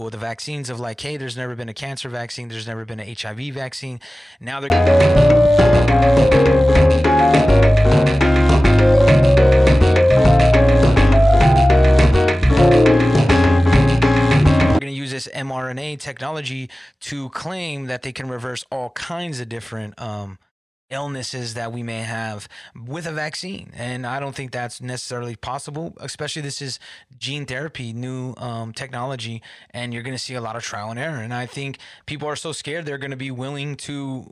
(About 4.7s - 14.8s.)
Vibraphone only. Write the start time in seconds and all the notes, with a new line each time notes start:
4.72 D#5
4.86 C#5
5.15 D5
5.89 F5
6.02 C#5
6.18 C5
6.32 A#4
6.47 C5
7.05 G#5
7.20 F5
7.34 D#5
7.49 C#5
7.63 D#5
8.80 C5
8.94 C#5
9.08 D#5
9.23 C#5
9.38 C5
9.96 C5
10.11 D#5
10.26 F5
10.40 D#5
10.55 C#5
11.12 E5
11.27 F5
11.41 G5
11.56 F5
11.71 D#5
12.58 F4 C5 C#5 F5
12.72 D#4 A4 C5 D#5